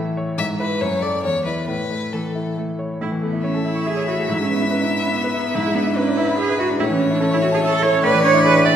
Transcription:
Already playing: grand piano A2 E3 A3 E4, cello E3
0.17 grand piano C#5
0.38 grand piano G#2, cello E3, violin E5
0.59 grand piano E4 B4, violin B4
0.81 grand piano F#2, cello A3, violin C#5
1.02 grand piano A4 D5, violin D5
1.23 grand piano E2, cello G#3, violin C#5
1.45 grand piano E4 D5, violin B4
1.67 grand piano A2, violin B4
1.90 grand piano A3
2.13 grand piano E3, cello A3, violin A4
2.35 grand piano E4
2.57 grand piano A3, cello A3
2.79 grand piano C#5
3.01 grand piano A2, cello E4
3.11 grand piano E3
3.22 grand piano A3, cello B3
3.33 grand piano E4
3.44 cello C#4, grand piano C#5, violin E5
3.54 grand piano A4
3.65 cello E4, grand piano E5
3.75 grand piano C#6
3.86 cello G#4, grand piano E5
3.97 grand piano C#5
4.07 grand piano E4, cello F#4
4.18 grand piano A3
4.29 grand piano G#2, cello E4
4.39 grand piano G#3, cello C#4
4.50 grand piano B3
4.60 cello D4, grand piano E4
4.71 cello C#4, grand piano B4
4.82 cello D4, grand piano E4
4.92 grand piano E5
5.03 cello C#4, grand piano B5
5.13 cello B3, grand piano E5
5.24 grand piano B4
5.34 grand piano E4
5.45 grand piano B3
5.54 grand piano G#2, cello E4
5.66 grand piano G#3
5.74 cello B3, grand piano D4
5.87 grand piano E4
5.96 cello C#4, violin B4, grand piano B4
6.07 grand piano D5
6.17 cello E4, grand piano E5
6.28 grand piano B5
6.38 cello G#4, grand piano E5
6.49 grand piano B4
6.59 grand piano E4, cello F#4
6.69 grand piano D4
6.79 grand piano A2, cello E4, violin C#5
6.90 grand piano E3, cello C#4
7.00 grand piano C#4
7.11 cello D4, grand piano E4
7.20 cello C#4, grand piano A4
7.31 cello E4, grand piano C#5
7.41 cello F#4, grand piano E5
7.52 cello G#4, grand piano A5
7.62 cello A4, grand piano E5
7.72 grand piano A4
7.83 grand piano E4, cello C#5
7.93 grand piano C#4
8.03 grand piano A2, cello B4, violin D5
8.14 grand piano E3
8.24 grand piano D4, cello C#5
8.34 grand piano E4
8.44 grand piano G#4, cello B4
8.54 grand piano D5
8.65 cello D5, grand piano E5

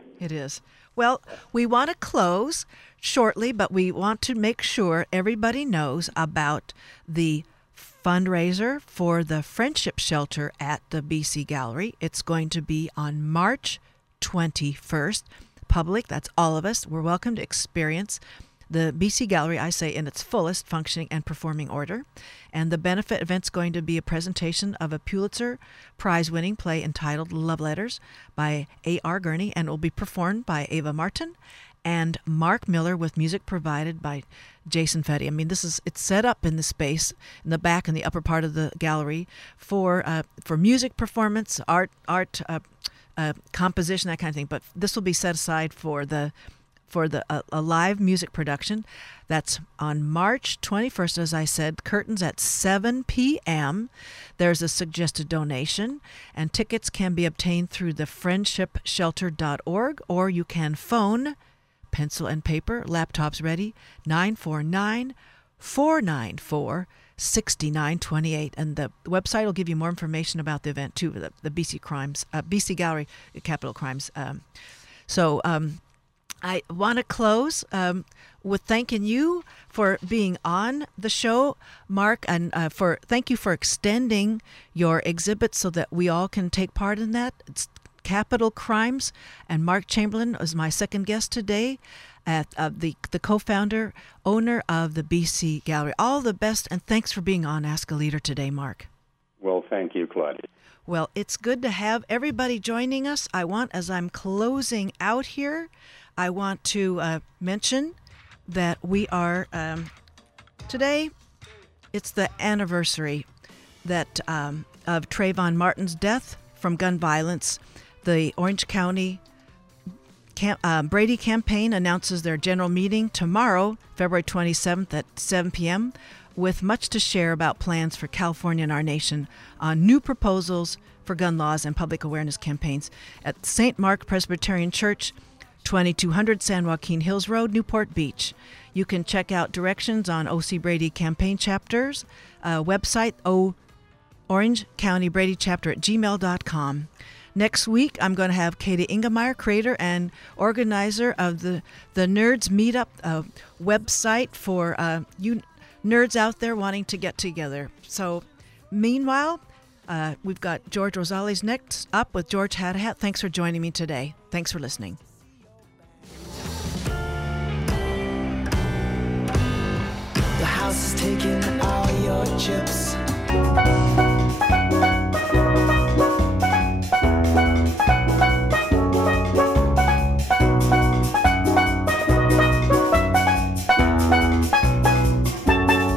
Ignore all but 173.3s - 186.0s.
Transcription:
Already playing: fingered electric bass C#2, steel pan G#5 A#5
173.32 steel pan C#4 F#4 A#4, high tom, shaker
173.44 mid tom, shaker
173.55 steel pan F#5, floor tom, shaker
173.64 fingered electric bass B1, steel pan D#4 F#4 B4, kick, crash
173.87 cross-stick, closed hi-hat
173.96 steel pan D#4 F#4 B4 F#5, closed hi-hat
174.07 kick, closed hi-hat
174.19 cross-stick
174.29 closed hi-hat
174.40 steel pan G#5, closed hi-hat
174.49 fingered electric bass F#2, steel pan F#5, kick, cross-stick, closed hi-hat
174.70 steel pan D#4 F#4 C#5, closed hi-hat
174.81 steel pan F#5, cross-stick, closed hi-hat
174.92 kick, closed hi-hat
175.13 steel pan D#5, cross-stick, closed hi-hat
175.23 steel pan D#5, closed hi-hat
175.30 steel pan D#4 F#4 D#5
175.34 fingered electric bass B1, steel pan B4, kick, closed hi-hat
175.38 steel pan D#5
175.46 steel pan D#5
175.54 steel pan D#4 F#4 B4 D#5, cross-stick, closed hi-hat
175.66 steel pan D#5, closed hi-hat
175.76 kick, closed hi-hat
175.88 cross-stick
175.96 steel pan D#4 F#4 B4 C#5, closed hi-hat
176.09 closed hi-hat
176.19 fingered electric bass F#2, kick, cross-stick, closed hi-hat
176.40 steel pan F#5, closed hi-hat
176.50 steel pan G#5, cross-stick, closed hi-hat
176.61 kick, closed hi-hat
176.82 closed hi-hat
176.92 steel pan F#5, closed hi-hat
177.02 fingered electric bass E2, steel pan E4 G#4 B4, kick, closed hi-hat
177.24 cross-stick, closed hi-hat
177.34 steel pan E4 G#4 B4 F#5, closed hi-hat
177.45 kick, closed hi-hat
177.55 cross-stick
177.66 closed hi-hat
177.77 steel pan G#5, closed hi-hat
177.87 fingered electric bass B1, steel pan F#5, kick, cross-stick, closed hi-hat
178.07 steel pan E4 G#4 B4, closed hi-hat
178.18 steel pan F#5, cross-stick, closed hi-hat
178.29 kick, closed hi-hat
178.50 steel pan D#5, cross-stick, closed hi-hat
178.61 closed hi-hat
178.71 fingered electric bass F#2, steel pan C#4 F#4 A4, kick, closed hi-hat
178.92 steel pan C#4 F#4 A4, cross-stick, closed hi-hat
179.04 steel pan D#5, closed hi-hat
179.13 kick, closed hi-hat
179.25 cross-stick
179.33 steel pan C#4 F#4 A4, closed hi-hat
179.38 steel pan C#5
179.45 closed hi-hat
179.55 fingered electric bass C#2, kick, cross-stick, closed hi-hat
179.76 steel pan F#5, closed hi-hat
179.87 steel pan G#5, cross-stick, closed hi-hat
179.98 kick, closed hi-hat
180.19 closed hi-hat
180.30 steel pan F#5, closed hi-hat
180.40 fingered electric bass B1, steel pan D#4 F#4 B4, kick, closed hi-hat, shaker
180.61 cross-stick, closed hi-hat, shaker
180.71 steel pan D#4 F#4 B4 F#5, closed hi-hat
180.82 kick, closed hi-hat, shaker
180.93 cross-stick
181.03 closed hi-hat, shaker
181.14 steel pan G#5, closed hi-hat
181.24 fingered electric bass F#2, steel pan F#5, kick, cross-stick, closed hi-hat, shaker
181.45 steel pan D#4 F#4 G#4, closed hi-hat, shaker
181.56 steel pan F#5, cross-stick, closed hi-hat, shaker
181.66 kick, closed hi-hat, shaker
181.87 steel pan D#5, cross-stick, closed hi-hat, shaker
181.94 steel pan D#5
181.99 steel pan D#5, closed hi-hat
182.07 fingered electric bass B1, steel pan D#4 F#4 B4 D#5, kick, closed hi-hat, shaker
182.17 steel pan D#5
182.25 steel pan D#5
182.29 steel pan D#4 F#4 B4, cross-stick, closed hi-hat, shaker
182.39 steel pan D#5, closed hi-hat
182.51 kick, closed hi-hat, shaker
182.62 cross-stick
182.70 steel pan D#4 F#4 B4 C#5, closed hi-hat, shaker
182.85 closed hi-hat
182.92 fingered electric bass F#2, steel pan E5, kick, cross-stick, closed hi-hat, shaker
183.14 steel pan F#5, closed hi-hat, shaker
183.27 steel pan G#5, cross-stick, closed hi-hat, shaker
183.36 kick, closed hi-hat, shaker
183.56 closed hi-hat, shaker
183.69 steel pan F#5, closed hi-hat
183.77 fingered electric bass E2, steel pan E4 G#4 B4, kick, closed hi-hat, shaker
183.99 cross-stick, closed hi-hat, shaker
184.10 steel pan E4 G#4 B4 F#5, closed hi-hat
184.21 kick, closed hi-hat, shaker
184.32 cross-stick
184.42 closed hi-hat, shaker
184.53 steel pan G#5, closed hi-hat
184.63 fingered electric bass B1, kick, cross-stick, closed hi-hat, shaker
184.84 steel pan E4 G#4 B4 G#5, closed hi-hat, shaker
184.95 cross-stick, closed hi-hat, shaker
185.04 kick, closed hi-hat, shaker
185.25 cross-stick, closed hi-hat, shaker
185.36 closed hi-hat
185.46 fingered electric bass F#2, steel pan C#4 F#4 A4 A5, kick, closed hi-hat, shaker
185.68 steel pan C#4 F#4 A4 A5, closed hi-hat, shaker
185.79 closed hi-hat, shaker
185.88 kick, closed hi-hat, shaker

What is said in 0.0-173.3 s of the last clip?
It is. Well, we want to close shortly, but we want to make sure everybody knows about the fundraiser for the Friendship Shelter at the BC Gallery. It's going to be on March 21st. Public, that's all of us, we're welcome to experience the BC Gallery, I say, in its fullest functioning and performing order. And the benefit event's going to be a presentation of a Pulitzer Prize winning play entitled Love Letters by A.R. Gurney, and will be performed by Ava Martin and Mark Miller with music provided by Jason Fetty. I mean, this is it's set up in the space in the back and the upper part of the gallery for uh, for music performance, art, art, uh, uh, composition, that kind of thing. But this will be set aside for the for the a, a, live music production. That's on March 21st, as I said, curtains at 7 p.m. There's a suggested donation, and tickets can be obtained through the friendshipshelter.org, or you can phone pencil and paper, laptops ready, 949 494 6928 and the website will give you more information about the event too the, the bc crimes uh, bc gallery capital crimes um, so um, I want to close um, with thanking you for being on the show, Mark, and uh, for thank you for extending your exhibit so that we all can take part in that. It's capital crimes, and Mark Chamberlain is my second guest today, at uh, the the co-founder, owner of the BC Gallery. All the best, and thanks for being on Ask a Leader today, Mark. Well, thank you, Claudia. Well, it's good to have everybody joining us. I want, as I'm closing out here, I want to uh, mention that we are um, today. It's the anniversary that um, of Trayvon Martin's death from gun violence. The Orange County Cam- uh, Brady campaign announces their general meeting tomorrow, February 27th at 7 p.m., with much to share about plans for California and our nation on new proposals for gun laws and public awareness campaigns at St. Mark Presbyterian Church, 2200 San Joaquin Hills Road, Newport Beach. You can check out directions on OC Brady campaign chapters, uh, website o Orange County Brady chapter at gmail.com. Next week, I'm going to have Katie Ingemeyer, creator and organizer of the, the Nerds Meetup uh, website for uh, you nerds out there wanting to get together. So, meanwhile, uh, we've got George Rosales next up with George Hadahat. Thanks for joining me today. Thanks for listening. The house is taking all your chips.